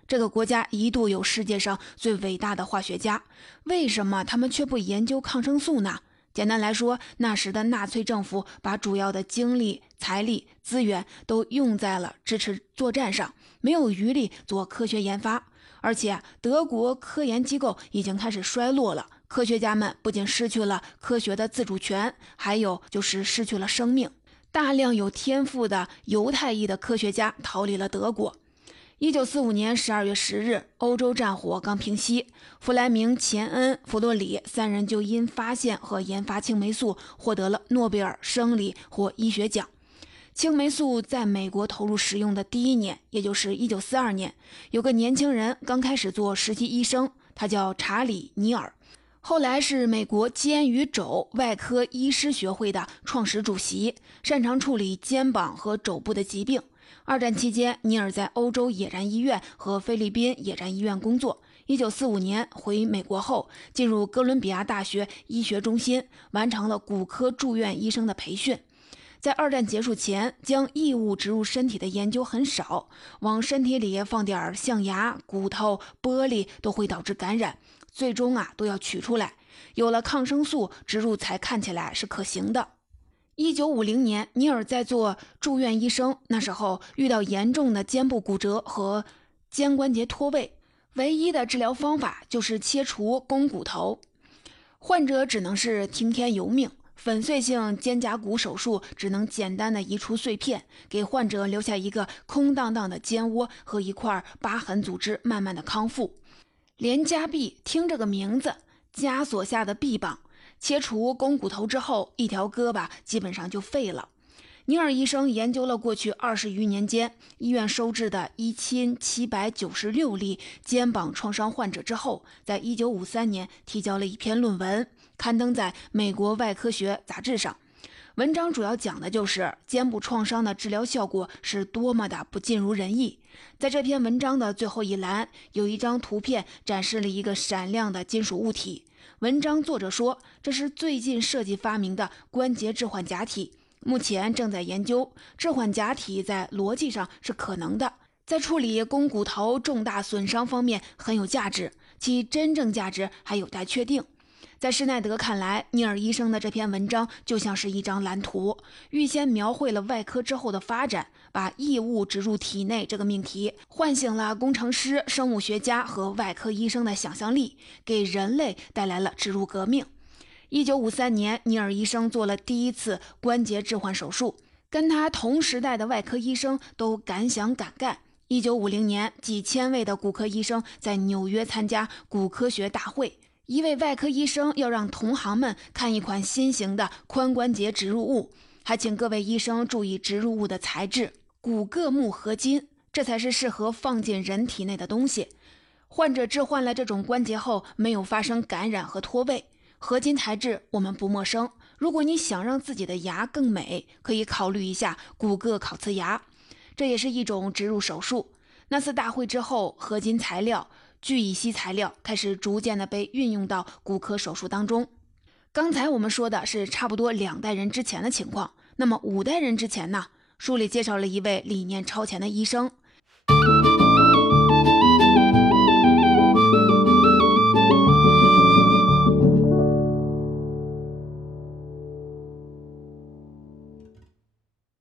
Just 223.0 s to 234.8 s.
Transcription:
223.28 grand piano D2, tin whistle D6
223.42 tin whistle E6 F#6
223.47 grand piano A3 D4 E4
223.63 grand piano A3 D4 E4, tin whistle D6
223.78 grand piano A1, tin whistle D6
223.97 grand piano A3 D4 E4, tin whistle E6
224.14 grand piano A3 D4 E4, tin whistle C#6
224.30 grand piano D2, tin whistle D6
224.49 grand piano A3 D4 E4, tin whistle A5
224.65 grand piano A3 D4 E4, tin whistle A5
224.81 grand piano E2, tin whistle B5
224.99 grand piano G3 B3 E4, tin whistle A5
225.16 grand piano G3 B3 E4, tin whistle G5
225.33 grand piano B1, tin whistle G5
225.51 grand piano G3 B3 E4, tin whistle B5
225.67 grand piano G3 B3 E4, tin whistle A5
225.83 grand piano E2, tin whistle G5
225.98 tin whistle A5
226.02 grand piano G3 B3 E4, tin whistle G5
226.14 grand piano G3 B3 E4, tin whistle F#5 G5
226.34 grand piano A2, tin whistle D6
226.53 grand piano G3 A3 D4, tin whistle E6
226.69 grand piano G3 A3 D4, tin whistle D6
226.85 grand piano E2, tin whistle D6
227.03 grand piano G3 A3 D4, tin whistle E6
227.20 grand piano G3 A3 D4, tin whistle C#6
227.36 grand piano A2, tin whistle D6
227.54 grand piano G3 A3 C#4, tin whistle A5
227.69 grand piano G3 A3 C#4, tin whistle C#6
227.86 grand piano D2, tin whistle D6
228.04 grand piano F#3 A3 D4
228.21 grand piano F#3 A3 D4
228.37 grand piano A1
228.56 grand piano F#3 A3 D4
228.72 grand piano F#3 A3 D4
228.88 grand piano D2
229.06 grand piano F#3 A3 D4
229.20 grand piano D2 F#3 A3 D4
229.28 grand piano A2
229.36 grand piano A3
229.43 grand piano D4
229.51 grand piano F#4
229.59 grand piano D5

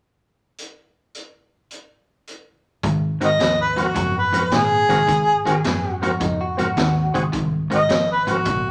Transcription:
0.58 closed hi-hat
1.15 closed hi-hat
1.71 closed hi-hat
2.27 closed hi-hat
2.83 fingered electric bass G#2, overdriven electric guitar G#2 D#3, kick, closed hi-hat
3.20 overdriven electric guitar G#2 D#3, tonewheel organ C4 F#4 A#4, closed hi-hat
3.25 harmonica D#5
3.39 fingered electric bass D#2, overdriven electric guitar G#2 F3, snare, closed hi-hat
3.61 harmonica B4
3.76 overdriven electric guitar G#2 F3, tonewheel organ C4 F#4 A#4, harmonica F#4, closed hi-hat
3.95 fingered electric bass F#2, overdriven electric guitar G#2 F3, kick, closed hi-hat
4.18 harmonica B4
4.33 overdriven electric guitar G#2 F3, tonewheel organ C4 F#4 A#4, closed hi-hat
4.51 overdriven electric guitar G#2 D#3, fingered electric bass A#2, harmonica G#4, snare, closed hi-hat
4.89 overdriven electric guitar G#2 D#3, tonewheel organ C4 F#4 A#4, kick, snare, closed hi-hat
5.07 overdriven electric guitar G#2 D#3, fingered electric bass G#2, kick, closed hi-hat
5.45 overdriven electric guitar G#2 D#3, tonewheel organ C4 F#4 A#4, clean electric guitar G#4, muted fingered electric bass stroke, closed hi-hat
5.64 fingered electric bass F#2, overdriven electric guitar G#2 F3, snare, closed hi-hat
6.01 overdriven electric guitar G#2 F3, tonewheel organ C4 F#4 A#4, clean electric guitar F#4, closed hi-hat
6.20 fingered electric bass F2, overdriven electric guitar G#2 F3, clean electric guitar D#4, kick, closed hi-hat
6.41 clean electric guitar F#4
6.57 overdriven electric guitar G#2 F3, tonewheel organ C4 F#4 A#4, clean electric guitar F#4, closed hi-hat
6.77 fingered electric bass D#2, overdriven electric guitar G#2 D#3, snare, closed hi-hat
7.14 overdriven electric guitar G#2 D#3, tonewheel organ C4 F#4 G#4, kick, closed hi-hat
7.32 fingered electric bass C2, overdriven electric guitar G#2 D#3, kick, closed hi-hat
7.70 overdriven electric guitar G#2 D#3, tonewheel organ C4 F#4 A#4, closed hi-hat
7.75 harmonica D#5
7.89 fingered electric bass G#1, overdriven electric guitar G#2 F3, snare, closed hi-hat
8.12 harmonica B4
8.27 overdriven electric guitar G#2 F3, tonewheel organ C4 F#4 A#4, closed hi-hat
8.32 harmonica F#4
8.45 fingered electric bass A#1, overdriven electric guitar G#2 F3, kick, closed hi-hat

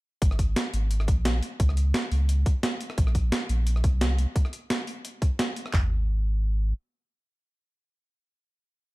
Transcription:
0.22 sub bass G#1, kick, closed hi-hat
0.31 cross-stick
0.39 kick, closed hi-hat
0.56 snare, closed hi-hat
0.74 sub bass G#1, closed hi-hat
0.91 closed hi-hat
1.00 cross-stick
1.08 sub bass A#1, kick, closed hi-hat
1.25 snare, closed hi-hat
1.43 closed hi-hat
1.60 sub bass C#2, kick, closed hi-hat
1.69 cross-stick
1.77 closed hi-hat
1.94 snare, closed hi-hat
2.12 sub bass C#2, open hi-hat
2.29 closed hi-hat
2.46 kick, closed hi-hat
2.63 snare, closed hi-hat
2.81 closed hi-hat
2.90 cross-stick
2.98 sub bass A#1, kick, closed hi-hat
3.07 cross-stick
3.15 kick, closed hi-hat
3.32 snare, closed hi-hat
3.49 sub bass A#1, closed hi-hat
3.67 closed hi-hat
3.76 cross-stick
3.84 sub bass C2, kick, closed hi-hat
4.01 snare, closed hi-hat
4.18 closed hi-hat
4.36 kick, closed hi-hat
4.45 cross-stick
4.53 closed hi-hat
4.70 snare, closed hi-hat
4.87 open hi-hat
5.05 closed hi-hat
5.22 kick, closed hi-hat
5.39 snare, closed hi-hat
5.56 closed hi-hat
5.66 cross-stick
5.74 sub bass G#1, kick, clap, floor tom

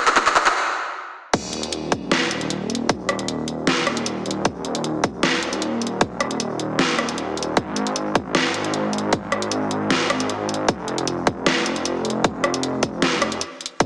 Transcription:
0.07 clap, closed hi-hat
0.16 kick, clap, closed hi-hat
0.27 clap
0.36 clap, closed hi-hat
0.46 clap
1.33 detuned saw bass D#1, kick, closed hi-hat, crash
1.53 closed hi-hat
1.63 closed hi-hat
1.73 closed hi-hat
1.92 kick, closed hi-hat
2.11 cross-stick, snare, closed hi-hat
2.31 closed hi-hat
2.41 closed hi-hat
2.50 closed hi-hat
2.70 closed hi-hat
2.75 closed hi-hat
2.89 kick, closed hi-hat
3.09 cross-stick, closed hi-hat
3.19 closed hi-hat
3.28 closed hi-hat
3.48 closed hi-hat
3.67 snare, closed hi-hat
3.87 cross-stick, closed hi-hat
3.97 closed hi-hat
4.06 closed hi-hat
4.26 detuned saw bass D#1, closed hi-hat
4.31 closed hi-hat
4.45 kick, closed hi-hat
4.65 closed hi-hat
4.75 closed hi-hat
4.84 closed hi-hat
5.04 kick, closed hi-hat
5.23 cross-stick, snare, closed hi-hat
5.43 closed hi-hat
5.53 closed hi-hat
5.62 closed hi-hat
5.82 closed hi-hat
5.87 closed hi-hat
6.01 kick, closed hi-hat
6.20 cross-stick, closed hi-hat
6.31 closed hi-hat
6.40 closed hi-hat
6.59 closed hi-hat
6.79 snare, closed hi-hat
6.99 cross-stick, closed hi-hat
7.09 closed hi-hat
7.18 closed hi-hat
7.37 closed hi-hat
7.43 closed hi-hat
7.57 detuned saw bass G#1, kick, closed hi-hat
7.76 closed hi-hat
7.87 closed hi-hat
7.96 closed hi-hat
8.15 kick, closed hi-hat
8.35 cross-stick, snare, closed hi-hat
8.54 closed hi-hat
8.64 closed hi-hat
8.74 closed hi-hat
8.93 closed hi-hat
8.98 closed hi-hat
9.13 kick, closed hi-hat
9.32 cross-stick, closed hi-hat
9.42 closed hi-hat
9.51 closed hi-hat
9.71 closed hi-hat
9.90 snare, closed hi-hat
10.10 cross-stick, closed hi-hat
10.20 closed hi-hat
10.29 closed hi-hat
10.49 closed hi-hat
10.54 closed hi-hat
10.68 detuned saw bass F1, kick, closed hi-hat
10.88 closed hi-hat
10.98 closed hi-hat
11.07 closed hi-hat
11.27 kick, closed hi-hat
11.46 cross-stick, snare, closed hi-hat
11.66 closed hi-hat
11.76 closed hi-hat
11.85 closed hi-hat
12.05 closed hi-hat
12.10 closed hi-hat
12.24 kick, closed hi-hat
12.44 cross-stick, closed hi-hat
12.54 closed hi-hat
12.63 closed hi-hat
12.83 kick, closed hi-hat
13.02 snare, closed hi-hat
13.22 cross-stick, closed hi-hat
13.32 closed hi-hat
13.41 closed hi-hat
13.61 closed hi-hat
13.66 closed hi-hat
13.80 detuned saw bass D#1, kick, closed hi-hat

